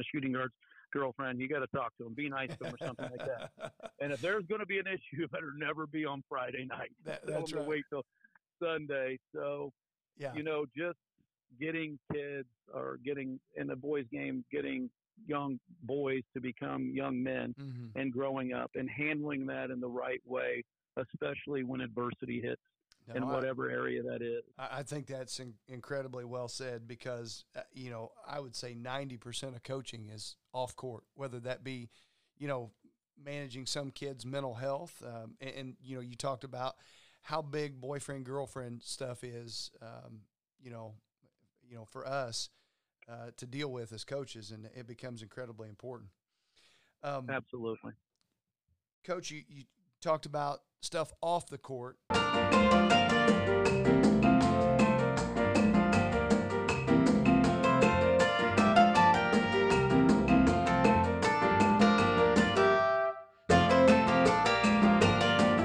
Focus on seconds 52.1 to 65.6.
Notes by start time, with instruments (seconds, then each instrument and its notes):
Already playing: grand piano A#4 D5
52.13 upright bass A#1, trumpet D4, cuban tres A#4, muted steel-string acoustic guitar stroke, high bongo, high conga, maracas
52.33 steel-string acoustic guitar G3 D4 F4, grand piano A#3 A#4 D5, high bongo, high conga, maracas
52.42 upright bass G1
52.52 steel-string acoustic guitar D3 G3 D4 F4, trumpet F4, cuban tres C5, high bongo, low bongo, high conga, claves, maracas
52.61 upright bass D2
52.71 grand piano F3 F4 F5, steel-string acoustic guitar G3 D4 F4, trumpet F4, cuban tres D5, high conga, maracas
52.90 upright bass G1, steel-string acoustic guitar D3 F3 A#3 D4 G4, trumpet A#4, cuban tres F5, high bongo, high conga, claves, maracas
53.08 upright bass D2, grand piano A#3 A#4 D5, trumpet F4, cuban tres D5, high bongo, maracas
53.28 steel-string acoustic guitar F3 A#3 D4 G4, high bongo, high conga, maracas
53.37 upright bass G1
53.46 grand piano G3 G4 A#4, high bongo, high conga, maracas
53.65 upright bass C2, muted steel-string acoustic guitar stroke, high bongo, high conga, low conga, claves, maracas
53.84 steel-string acoustic guitar E3 A#3 C4 E4, grand piano G3 G4 A#4, high bongo, high conga, low conga, maracas
53.94 upright bass A#1
54.03 steel-string acoustic guitar E3 A#3 C4 E4, high bongo, low bongo, high conga, maracas
54.12 upright bass C2
54.22 steel-string acoustic guitar E3 A#3 C4 E4, grand piano F3 F4 F5, high conga, claves, maracas
54.41 upright bass F2, steel-string acoustic guitar C3 F3 A3 C4 F4, grand piano F3 F4 F5, high bongo, high conga, maracas
54.60 upright bass C2, high bongo, high conga, maracas
54.79 steel-string acoustic guitar F3 A3 C4 F4, grand piano A3 A4 C5, high bongo, high conga, claves, maracas
54.88 upright bass C2
54.98 grand piano A#4 D5, high bongo, high conga, maracas
55.16 upright bass A#1, muted steel-string acoustic guitar stroke, high bongo, high conga, maracas
55.35 steel-string acoustic guitar G3 D4 F4, grand piano A#3 A#4 D5, high bongo, high conga, maracas
55.45 upright bass G1
55.54 steel-string acoustic guitar D3 G3 D4 F4, high bongo, low bongo, high conga, claves, maracas
55.64 upright bass A#1
55.73 grand piano F3 F4 F5, steel-string acoustic guitar G3 D4 F4, high conga, maracas
55.92 upright bass G1, steel-string acoustic guitar D3 F3 A#3 D4 G4, high bongo, high conga, claves, maracas
56.11 upright bass D2, grand piano A#3 A#4 D5, high bongo, high conga, maracas
56.30 steel-string acoustic guitar F3 A#3 D4 G4, high bongo, high conga, maracas
56.40 upright bass G1
56.49 grand piano G3 G4 A#4, high bongo, high conga, maracas
56.68 upright bass C2, muted steel-string acoustic guitar stroke, high bongo, high conga, low conga, claves, maracas
56.87 steel-string acoustic guitar E3 A#3 C4 E4, grand piano G3 G4 A#4, high bongo, high conga, maracas
56.96 upright bass A#1
57.06 steel-string acoustic guitar E3 A#3 C4 E4, high bongo, low bongo, high conga, maracas
57.15 upright bass C2
57.25 steel-string acoustic guitar E3 A#3 C4 E4, grand piano F3 F4 F5, high conga, claves, maracas
57.44 upright bass F2, steel-string acoustic guitar C3 F3 A3 C4 F4, grand piano F3 F4 F5, high bongo, maracas
57.63 upright bass C2, trumpet E4, cuban tres C5, high bongo, high conga, maracas
57.81 steel-string acoustic guitar F3 A3 C4 F4, grand piano A3 A4 C5, trumpet F4, cuban tres C5, high bongo, high conga, claves, maracas
57.92 upright bass F2
58.01 grand piano A#4 D5, high bongo, high conga, maracas
58.19 upright bass A#1, trumpet F4, cuban tres D5, muted steel-string acoustic guitar stroke, high bongo, high conga, maracas
58.39 steel-string acoustic guitar G3 D4 F4, grand piano A#3 A#4 D5, high bongo, high conga, maracas
58.48 upright bass G1
58.56 steel-string acoustic guitar D3 G3 D4 F4, trumpet G4, cuban tres E5, high bongo, low bongo, high conga, claves, maracas
58.66 upright bass A#1
58.75 grand piano F3 F4 F5, steel-string acoustic guitar G3 D4 F4, trumpet A4, cuban tres F5, high conga, maracas
58.93 upright bass G1, steel-string acoustic guitar D3 F3 A#3 D4 G4, trumpet D5, cuban tres A5, high bongo, claves, maracas
59.13 upright bass D2, grand piano A#3 A#4 D5, trumpet A#4, cuban tres G5, high bongo, high conga, maracas
59.33 steel-string acoustic guitar F3 A#3 D4 G4, high bongo, high conga, maracas
59.42 upright bass G1
59.52 grand piano G3 G4 A#4, high bongo, high conga, maracas
59.70 upright bass C2, muted steel-string acoustic guitar stroke, high bongo, high conga, low conga, claves, maracas
59.90 steel-string acoustic guitar E3 A#3 C4 E4, grand piano G3 G4 A#4, high bongo, high conga, low conga, maracas
59.99 upright bass A#1
60.09 steel-string acoustic guitar E3 A#3 C4 E4, high bongo, low bongo, high conga, maracas
60.18 upright bass C2
60.28 steel-string acoustic guitar E3 A#3 C4 E4, grand piano F3 F4 F5, high conga, claves, maracas
60.46 upright bass F2, steel-string acoustic guitar C3 F3 A3 C4 F4, grand piano F3 F4 F5, high bongo, high conga, maracas
60.65 upright bass C2, trumpet C4, cuban tres A4, high bongo, high conga, maracas
60.84 steel-string acoustic guitar F3 A3 C4 F4, grand piano A3 A4 C5, high bongo, high conga, claves, maracas
60.94 upright bass F2
61.03 grand piano A#4 D5, high bongo, high conga, maracas
61.22 upright bass A#1, trumpet D4, cuban tres A4, muted steel-string acoustic guitar stroke, high bongo, high conga, maracas
61.41 steel-string acoustic guitar G3 D4 F4, grand piano A#3 G4 D5, high bongo, high conga, maracas
61.51 upright bass G1
61.60 steel-string acoustic guitar D3 G3 D4 F4, high bongo, low bongo, high conga, claves, maracas
61.70 upright bass A#1
61.79 grand piano F3 F4 F5, steel-string acoustic guitar G3 D4 F4, trumpet D4, cuban tres A#4, high conga, maracas
61.98 upright bass G1, steel-string acoustic guitar D3 F3 A#3 D4 G4, high bongo, claves, maracas
62.17 upright bass D2, grand piano A#3 A#4 D5, high bongo, maracas
62.36 steel-string acoustic guitar F3 A#3 D4 G4, trumpet F4, cuban tres D5, high bongo, high conga, maracas
62.45 upright bass G1
62.55 grand piano G3 G4 A#4, trumpet G4, cuban tres E5, high bongo, high conga, maracas
63.49 upright bass F1, steel-string acoustic guitar C3 F3 A3 C4 F4, grand piano F3 F4 F5, trumpet F4, cuban tres D5, cowbell, high conga, maracas
63.59 upright bass F2
63.69 trumpet E4, cuban tres C5, high conga, maracas
63.87 steel-string acoustic guitar C3 F3 A3 C4 F4, grand piano A3 A4 C5, trumpet C4, cuban tres A4, cowbell, high conga, claves, maracas
64.06 upright bass F2, grand piano F3 F4 F5, trumpet A#3, cuban tres G4, cowbell, high conga, maracas
64.25 upright bass A#1, trumpet D4, cuban tres A4, muted steel-string acoustic guitar stroke, cowbell, high conga, maracas
64.44 grand piano A#3 A#4 D5, trumpet A#3, cuban tres G4, high conga, maracas
64.63 steel-string acoustic guitar D3 G3 D4 F4, cowbell, high conga, claves, maracas
64.82 grand piano F3 F4 F5, steel-string acoustic guitar G3 D4 F4, cowbell, high conga, maracas
65.00 upright bass G1, steel-string acoustic guitar D3 F3 A#3 D4 G4, trumpet D4, cuban tres A#4, cowbell, claves, maracas
65.10 upright bass G2
65.20 grand piano A#3 A#4 D5, trumpet F4, cuban tres D5, high conga, maracas
65.39 steel-string acoustic guitar D3 F3 A#3 D4 G4, cowbell, high conga, maracas
65.57 upright bass G1, grand piano E4 E5, cowbell, high conga, maracas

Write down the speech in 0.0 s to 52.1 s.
the shooting guard's girlfriend. You got to talk to them, be nice to them or something like that. And if there's going to be an issue, it better never be on Friday night. That- that's right. wait till Sunday. So, yeah. you know, just getting kids or getting in the boys' game, getting young boys to become young men mm-hmm. and growing up and handling that in the right way, especially when adversity hits in whatever area that is. I I think that's in- incredibly well said because, uh, you know, I would say 90% of coaching is off court, whether that be, you know, managing some kids' mental health. Um, and, and, you know, you talked about how big boyfriend, girlfriend stuff is, um, you know, you know, for us uh, to deal with as coaches, and it becomes incredibly important. Um, Absolutely. Coach, you, you talked about stuff off the court.